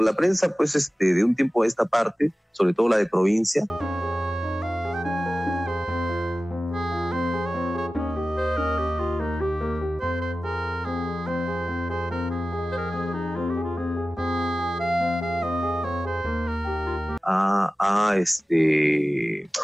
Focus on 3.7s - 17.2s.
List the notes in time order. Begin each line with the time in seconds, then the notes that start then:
Already playing: D#5
3.80 F2 C#4 C#5
4.02 G#4
4.31 C#6
4.43 D#4
4.62 F5
4.85 G#4
4.94 G5
5.04 C#4 G#5
5.26 A#4
5.46 C#4
5.67 G#4 C5
5.88 F2 C4
6.09 F4
6.51 C4
6.71 G#4
6.91 F4
7.12 C4 C5
7.33 G#4
7.46 C#5
7.54 C4
7.75 G#4 C#5
7.95 D#2 C#4 D#5
8.16 G4
8.38 C5
8.57 C#4 A#4
8.79 G4
8.99 F4 G4
9.20 A#3 D#4
9.41 G4
9.61 A#3
9.81 G4
10.00 F2 C4 C5 C6
10.22 C5
10.44 G#4 A#4
10.85 C4 G#4
11.07 G#4
11.27 C4 C5
11.48 G#4
11.68 C4
11.90 G#4 C5
12.11 C4 A#4
12.30 G#4
12.52 G#4
12.58 D#5
12.72 C5
12.78 A#4
12.91 C4 G#4
13.13 D#4 G#4
13.36 C4 F4
13.50 G4
13.57 G#4
13.64 F4
13.77 C4 G#4
13.96 G#4
14.17 F2 C4 G#4
14.59 G#4
14.80 F5
14.88 F5
15.01 C4
15.21 G#4 F5
15.42 C4 D#5
15.63 G#4
15.84 C4 C#5
16.04 G#4 C5
16.24 D#2 A#3
16.48 A#4
16.64 G4 G5
16.86 F4
17.08 A#3 G4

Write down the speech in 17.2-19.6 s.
a, a este,